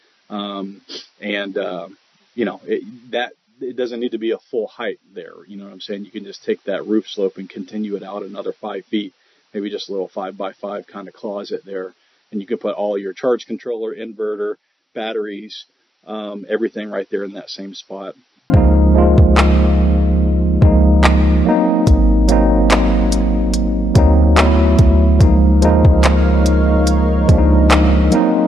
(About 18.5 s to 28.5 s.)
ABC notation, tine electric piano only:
X:1
M:4/4
L:1/8
Q:"Swing 16ths" 1/4=72
K:Db
V:1 name="Tine electric piano"
[F,A,B,E] [F,A,B,F]3 z [F,A,B,E]2 [G,B,_C=CE]- | [G,B,_C=CE] [G,B,CE]3 z [G,B,CE] [^F,=A,=B,E=E]2 | [F,A,B,E] [F,A,B,E]3 z [F,A,B,=DE]2 [G,B,CE] |]